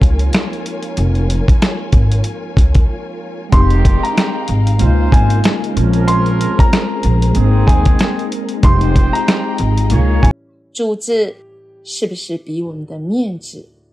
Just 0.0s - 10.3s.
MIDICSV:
0, 0, Header, 1, 7, 480
1, 0, Start_track
1, 0, Key_signature, -4, "minor"
1, 0, Tempo, 638298
1, 732, Time_signature, 4, 2, 24, 8
1, 7755, End_track
2, 0, Start_track
2, 0, Title_t, "Upright piano"
2, 0, Program_c, 0, 0
2, 2650, Note_on_c, 0, 84, 93
2, 3011, Note_off_c, 0, 84, 0
2, 3033, Note_on_c, 0, 82, 79
2, 3821, Note_off_c, 0, 82, 0
2, 3855, Note_on_c, 0, 80, 79
2, 4213, Note_off_c, 0, 80, 0
2, 4569, Note_on_c, 0, 84, 97
2, 4930, Note_off_c, 0, 84, 0
2, 4960, Note_on_c, 0, 82, 86
2, 5745, Note_off_c, 0, 82, 0
2, 5768, Note_on_c, 0, 80, 83
2, 6130, Note_off_c, 0, 80, 0
2, 6499, Note_on_c, 0, 84, 92
2, 6855, Note_off_c, 0, 84, 0
2, 6867, Note_on_c, 0, 82, 90
2, 7658, Note_off_c, 0, 82, 0
2, 7691, Note_on_c, 0, 80, 79
2, 7755, Note_off_c, 0, 80, 0
2, 7755, End_track
3, 0, Start_track
3, 0, Title_t, "String section"
3, 0, Program_c, 1, 48
3, 0, Note_on_c, 1, 65, 74
3, 0, Note_on_c, 1, 70, 72
3, 0, Note_on_c, 1, 73, 75
3, 0, Note_on_c, 1, 80, 90
3, 2619, Note_off_c, 1, 70, 0
3, 2619, Note_off_c, 1, 73, 0
3, 2619, Note_off_c, 1, 80, 0
3, 2623, Note_off_c, 1, 65, 0
3, 2639, Note_on_c, 1, 56, 78
3, 2639, Note_on_c, 1, 63, 79
3, 2639, Note_on_c, 1, 77, 77
3, 2639, Note_on_c, 1, 79, 95
3, 3596, Note_off_c, 1, 56, 0
3, 3596, Note_off_c, 1, 63, 0
3, 3596, Note_off_c, 1, 79, 0
3, 3624, Note_on_c, 1, 75, 74
3, 3625, Note_on_c, 1, 49, 88
3, 3626, Note_on_c, 1, 70, 77
3, 4309, Note_off_c, 1, 77, 0
3, 4331, Note_off_c, 1, 75, 0
3, 4333, Note_on_c, 1, 68, 90
3, 4334, Note_on_c, 1, 72, 77
3, 5520, Note_off_c, 1, 49, 0
3, 5531, Note_on_c, 1, 63, 76
3, 6470, Note_off_c, 1, 70, 0
3, 6471, Note_off_c, 1, 68, 0
3, 6471, Note_off_c, 1, 72, 0
3, 6482, Note_off_c, 1, 63, 0
3, 6489, Note_on_c, 1, 56, 72
3, 6490, Note_on_c, 1, 65, 76
3, 6490, Note_on_c, 1, 75, 76
3, 6490, Note_on_c, 1, 79, 90
3, 7441, Note_off_c, 1, 56, 0
3, 7441, Note_off_c, 1, 65, 0
3, 7441, Note_off_c, 1, 79, 0
3, 7452, Note_on_c, 1, 49, 90
3, 7452, Note_on_c, 1, 70, 74
3, 7452, Note_on_c, 1, 77, 90
3, 7755, Note_off_c, 1, 49, 0
3, 7755, Note_off_c, 1, 70, 0
3, 7755, Note_off_c, 1, 75, 0
3, 7755, Note_off_c, 1, 77, 0
3, 7755, End_track
4, 0, Start_track
4, 0, Title_t, "Horn section"
4, 0, Program_c, 2, 61
4, 2657, Note_on_c, 2, 51, 85
4, 2657, Note_on_c, 2, 60, 77
4, 2657, Note_on_c, 2, 67, 87
4, 3360, Note_off_c, 2, 51, 0
4, 3360, Note_off_c, 2, 60, 0
4, 3360, Note_off_c, 2, 67, 0
4, 3611, Note_on_c, 2, 65, 81
4, 3611, Note_on_c, 2, 72, 88
4, 3612, Note_on_c, 2, 56, 84
4, 4082, Note_off_c, 2, 56, 0
4, 4082, Note_off_c, 2, 65, 0
4, 4082, Note_off_c, 2, 72, 0
4, 4328, Note_on_c, 2, 53, 84
4, 4328, Note_on_c, 2, 61, 84
4, 4328, Note_on_c, 2, 70, 90
4, 5271, Note_off_c, 2, 53, 0
4, 5271, Note_off_c, 2, 61, 0
4, 5271, Note_off_c, 2, 70, 0
4, 5527, Note_on_c, 2, 51, 83
4, 5527, Note_on_c, 2, 60, 87
4, 5528, Note_on_c, 2, 68, 95
4, 6235, Note_off_c, 2, 51, 0
4, 6235, Note_off_c, 2, 60, 0
4, 6235, Note_off_c, 2, 68, 0
4, 6498, Note_on_c, 2, 56, 81
4, 6498, Note_on_c, 2, 67, 81
4, 6498, Note_on_c, 2, 72, 91
4, 7201, Note_off_c, 2, 56, 0
4, 7201, Note_off_c, 2, 67, 0
4, 7201, Note_off_c, 2, 72, 0
4, 7459, Note_on_c, 2, 68, 79
4, 7460, Note_on_c, 2, 58, 84
4, 7460, Note_on_c, 2, 73, 94
4, 7755, Note_off_c, 2, 58, 0
4, 7755, Note_off_c, 2, 68, 0
4, 7755, Note_off_c, 2, 73, 0
4, 7755, End_track
5, 0, Start_track
5, 0, Title_t, "Tine electric piano"
5, 0, Program_c, 3, 4
5, 0, Control_c, 3, 64, 127
5, 0, Note_on_c, 3, 53, 72
5, 0, Note_on_c, 3, 56, 72
5, 0, Note_on_c, 3, 58, 73
5, 0, Note_on_c, 3, 63, 85
5, 689, Note_off_c, 3, 53, 0
5, 698, Note_off_c, 3, 56, 0
5, 708, Note_off_c, 3, 58, 0
5, 717, Note_off_c, 3, 63, 0
5, 2624, Note_on_c, 3, 55, 56
5, 2643, Note_on_c, 3, 60, 71
5, 2661, Control_c, 3, 64, 0
5, 2662, Note_on_c, 3, 63, 67
5, 2673, Note_on_c, 3, 56, 68
5, 2681, Note_on_c, 3, 67, 72
5, 2696, Note_off_c, 3, 55, 0
5, 2779, Control_c, 3, 64, 127
5, 3588, Note_off_c, 3, 60, 0
5, 3589, Note_off_c, 3, 56, 0
5, 3598, Note_off_c, 3, 63, 0
5, 3598, Note_on_c, 3, 56, 87
5, 3607, Note_off_c, 3, 67, 0
5, 3607, Note_on_c, 3, 58, 82
5, 3617, Note_on_c, 3, 63, 74
5, 3621, Control_c, 3, 64, 0
5, 3626, Note_on_c, 3, 65, 95
5, 3768, Control_c, 3, 64, 127
5, 4298, Note_off_c, 3, 56, 0
5, 4307, Note_on_c, 3, 56, 81
5, 4326, Note_on_c, 3, 60, 73
5, 4330, Note_off_c, 3, 58, 0
5, 4334, Note_off_c, 3, 63, 0
5, 4339, Note_off_c, 3, 65, 0
5, 4340, Control_c, 3, 64, 0
5, 4345, Note_on_c, 3, 61, 75
5, 4364, Note_on_c, 3, 65, 89
5, 4479, Control_c, 3, 64, 127
5, 5492, Note_off_c, 3, 56, 0
5, 5501, Note_on_c, 3, 56, 78
5, 5505, Note_off_c, 3, 60, 0
5, 5515, Note_off_c, 3, 61, 0
5, 5521, Note_on_c, 3, 58, 75
5, 5524, Note_off_c, 3, 65, 0
5, 5539, Note_on_c, 3, 60, 76
5, 5540, Control_c, 3, 64, 0
5, 5559, Note_on_c, 3, 62, 63
5, 5604, Note_off_c, 3, 62, 0
5, 5608, Note_on_c, 3, 63, 84
5, 5674, Control_c, 3, 64, 127
5, 6457, Note_off_c, 3, 56, 0
5, 6463, Note_on_c, 3, 55, 56
5, 6467, Note_off_c, 3, 58, 0
5, 6473, Note_off_c, 3, 60, 0
5, 6482, Note_on_c, 3, 60, 67
5, 6491, Note_off_c, 3, 63, 0
5, 6500, Note_on_c, 3, 63, 69
5, 6503, Control_c, 3, 64, 0
5, 6512, Note_on_c, 3, 56, 69
5, 6519, Note_on_c, 3, 67, 71
5, 6536, Note_off_c, 3, 55, 0
5, 6622, Control_c, 3, 64, 127
5, 7428, Note_off_c, 3, 60, 0
5, 7429, Note_off_c, 3, 56, 0
5, 7437, Note_off_c, 3, 63, 0
5, 7438, Note_on_c, 3, 56, 87
5, 7447, Note_off_c, 3, 67, 0
5, 7447, Note_on_c, 3, 58, 82
5, 7456, Note_on_c, 3, 63, 72
5, 7462, Control_c, 3, 64, 0
5, 7467, Note_on_c, 3, 65, 90
5, 7615, Control_c, 3, 64, 127
5, 7755, Note_off_c, 3, 56, 0
5, 7755, Note_off_c, 3, 58, 0
5, 7755, Note_off_c, 3, 63, 0
5, 7755, Note_off_c, 3, 65, 0
5, 7755, End_track
6, 0, Start_track
6, 0, Title_t, "Upright bass"
6, 0, Program_c, 4, 32
6, 14, Note_on_c, 4, 37, 84
6, 208, Note_off_c, 4, 37, 0
6, 735, Note_on_c, 4, 29, 108
6, 1043, Note_off_c, 4, 29, 0
6, 1452, Note_on_c, 4, 32, 89
6, 1646, Note_off_c, 4, 32, 0
6, 1933, Note_on_c, 4, 37, 80
6, 2127, Note_off_c, 4, 37, 0
6, 2654, Note_on_c, 4, 29, 112
6, 2963, Note_off_c, 4, 29, 0
6, 3376, Note_on_c, 4, 32, 93
6, 3616, Note_on_c, 4, 37, 99
6, 3627, Note_off_c, 4, 32, 0
6, 3809, Note_off_c, 4, 37, 0
6, 3855, Note_on_c, 4, 32, 94
6, 4048, Note_off_c, 4, 32, 0
6, 4336, Note_on_c, 4, 34, 104
6, 4839, Note_off_c, 4, 34, 0
6, 5297, Note_on_c, 4, 34, 99
6, 5489, Note_off_c, 4, 34, 0
6, 5537, Note_on_c, 4, 32, 98
6, 5729, Note_off_c, 4, 32, 0
6, 5775, Note_on_c, 4, 39, 94
6, 5968, Note_off_c, 4, 39, 0
6, 6495, Note_on_c, 4, 29, 115
6, 6803, Note_off_c, 4, 29, 0
6, 7216, Note_on_c, 4, 32, 97
6, 7456, Note_on_c, 4, 37, 97
6, 7467, Note_off_c, 4, 32, 0
6, 7649, Note_off_c, 4, 37, 0
6, 7694, Note_on_c, 4, 32, 97
6, 7755, Note_off_c, 4, 32, 0
6, 7755, End_track
7, 0, Start_track
7, 0, Title_t, "Drums"
7, 12, Note_on_c, 9, 36, 94
7, 24, Note_on_c, 9, 42, 74
7, 87, Note_off_c, 9, 36, 0
7, 99, Note_off_c, 9, 42, 0
7, 146, Note_on_c, 9, 42, 57
7, 221, Note_off_c, 9, 42, 0
7, 248, Note_on_c, 9, 42, 86
7, 260, Note_on_c, 9, 38, 115
7, 323, Note_off_c, 9, 42, 0
7, 335, Note_off_c, 9, 38, 0
7, 399, Note_on_c, 9, 42, 36
7, 474, Note_off_c, 9, 42, 0
7, 496, Note_on_c, 9, 42, 69
7, 571, Note_off_c, 9, 42, 0
7, 621, Note_on_c, 9, 42, 50
7, 696, Note_off_c, 9, 42, 0
7, 730, Note_on_c, 9, 42, 89
7, 805, Note_off_c, 9, 42, 0
7, 866, Note_on_c, 9, 42, 36
7, 941, Note_off_c, 9, 42, 0
7, 977, Note_on_c, 9, 42, 80
7, 1052, Note_off_c, 9, 42, 0
7, 1115, Note_on_c, 9, 36, 99
7, 1123, Note_on_c, 9, 42, 54
7, 1190, Note_off_c, 9, 36, 0
7, 1198, Note_off_c, 9, 42, 0
7, 1219, Note_on_c, 9, 42, 87
7, 1221, Note_on_c, 9, 38, 117
7, 1294, Note_off_c, 9, 42, 0
7, 1296, Note_off_c, 9, 38, 0
7, 1447, Note_on_c, 9, 42, 71
7, 1449, Note_on_c, 9, 36, 96
7, 1522, Note_off_c, 9, 42, 0
7, 1525, Note_off_c, 9, 36, 0
7, 1591, Note_on_c, 9, 42, 62
7, 1666, Note_off_c, 9, 42, 0
7, 1684, Note_on_c, 9, 42, 81
7, 1759, Note_off_c, 9, 42, 0
7, 1932, Note_on_c, 9, 36, 91
7, 1943, Note_on_c, 9, 42, 73
7, 2007, Note_off_c, 9, 36, 0
7, 2019, Note_off_c, 9, 42, 0
7, 2065, Note_on_c, 9, 42, 60
7, 2070, Note_on_c, 9, 36, 99
7, 2140, Note_off_c, 9, 42, 0
7, 2145, Note_off_c, 9, 36, 0
7, 2650, Note_on_c, 9, 42, 89
7, 2652, Note_on_c, 9, 36, 114
7, 2725, Note_off_c, 9, 42, 0
7, 2727, Note_off_c, 9, 36, 0
7, 2786, Note_on_c, 9, 42, 38
7, 2861, Note_off_c, 9, 42, 0
7, 2895, Note_on_c, 9, 36, 99
7, 2897, Note_on_c, 9, 42, 82
7, 2971, Note_off_c, 9, 36, 0
7, 2972, Note_off_c, 9, 42, 0
7, 3044, Note_on_c, 9, 42, 55
7, 3119, Note_off_c, 9, 42, 0
7, 3139, Note_on_c, 9, 42, 89
7, 3141, Note_on_c, 9, 38, 118
7, 3214, Note_off_c, 9, 42, 0
7, 3216, Note_off_c, 9, 38, 0
7, 3367, Note_on_c, 9, 42, 74
7, 3442, Note_off_c, 9, 42, 0
7, 3511, Note_on_c, 9, 42, 66
7, 3587, Note_off_c, 9, 42, 0
7, 3605, Note_on_c, 9, 42, 84
7, 3680, Note_off_c, 9, 42, 0
7, 3852, Note_on_c, 9, 36, 100
7, 3865, Note_on_c, 9, 42, 77
7, 3928, Note_off_c, 9, 36, 0
7, 3940, Note_off_c, 9, 42, 0
7, 3987, Note_on_c, 9, 42, 61
7, 4062, Note_off_c, 9, 42, 0
7, 4090, Note_on_c, 9, 42, 92
7, 4101, Note_on_c, 9, 38, 119
7, 4165, Note_off_c, 9, 42, 0
7, 4176, Note_off_c, 9, 38, 0
7, 4241, Note_on_c, 9, 42, 38
7, 4316, Note_off_c, 9, 42, 0
7, 4337, Note_on_c, 9, 42, 73
7, 4412, Note_off_c, 9, 42, 0
7, 4463, Note_on_c, 9, 42, 52
7, 4538, Note_off_c, 9, 42, 0
7, 4572, Note_on_c, 9, 42, 90
7, 4647, Note_off_c, 9, 42, 0
7, 4708, Note_on_c, 9, 42, 39
7, 4783, Note_off_c, 9, 42, 0
7, 4819, Note_on_c, 9, 42, 81
7, 4894, Note_off_c, 9, 42, 0
7, 4956, Note_on_c, 9, 36, 102
7, 4964, Note_on_c, 9, 42, 56
7, 5031, Note_off_c, 9, 36, 0
7, 5039, Note_off_c, 9, 42, 0
7, 5060, Note_on_c, 9, 42, 90
7, 5062, Note_on_c, 9, 38, 119
7, 5135, Note_off_c, 9, 42, 0
7, 5137, Note_off_c, 9, 38, 0
7, 5288, Note_on_c, 9, 42, 74
7, 5363, Note_off_c, 9, 42, 0
7, 5432, Note_on_c, 9, 42, 63
7, 5507, Note_off_c, 9, 42, 0
7, 5525, Note_on_c, 9, 42, 85
7, 5601, Note_off_c, 9, 42, 0
7, 5773, Note_on_c, 9, 36, 95
7, 5785, Note_on_c, 9, 42, 77
7, 5848, Note_off_c, 9, 36, 0
7, 5860, Note_off_c, 9, 42, 0
7, 5907, Note_on_c, 9, 42, 62
7, 5911, Note_on_c, 9, 36, 100
7, 5982, Note_off_c, 9, 42, 0
7, 5986, Note_off_c, 9, 36, 0
7, 6009, Note_on_c, 9, 42, 90
7, 6021, Note_on_c, 9, 38, 115
7, 6085, Note_off_c, 9, 42, 0
7, 6096, Note_off_c, 9, 38, 0
7, 6160, Note_on_c, 9, 42, 37
7, 6235, Note_off_c, 9, 42, 0
7, 6257, Note_on_c, 9, 42, 73
7, 6332, Note_off_c, 9, 42, 0
7, 6382, Note_on_c, 9, 42, 53
7, 6457, Note_off_c, 9, 42, 0
7, 6490, Note_on_c, 9, 42, 91
7, 6492, Note_on_c, 9, 36, 113
7, 6565, Note_off_c, 9, 42, 0
7, 6567, Note_off_c, 9, 36, 0
7, 6626, Note_on_c, 9, 42, 38
7, 6701, Note_off_c, 9, 42, 0
7, 6736, Note_on_c, 9, 36, 100
7, 6737, Note_on_c, 9, 42, 82
7, 6811, Note_off_c, 9, 36, 0
7, 6812, Note_off_c, 9, 42, 0
7, 6884, Note_on_c, 9, 42, 57
7, 6959, Note_off_c, 9, 42, 0
7, 6979, Note_on_c, 9, 42, 90
7, 6981, Note_on_c, 9, 38, 120
7, 7055, Note_off_c, 9, 42, 0
7, 7056, Note_off_c, 9, 38, 0
7, 7207, Note_on_c, 9, 42, 70
7, 7283, Note_off_c, 9, 42, 0
7, 7351, Note_on_c, 9, 42, 66
7, 7426, Note_off_c, 9, 42, 0
7, 7444, Note_on_c, 9, 42, 85
7, 7519, Note_off_c, 9, 42, 0
7, 7692, Note_on_c, 9, 36, 95
7, 7704, Note_on_c, 9, 42, 72
7, 7755, Note_off_c, 9, 36, 0
7, 7755, Note_off_c, 9, 42, 0
7, 7755, End_track
0, 0, End_of_file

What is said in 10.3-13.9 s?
主子是不是比我们的面子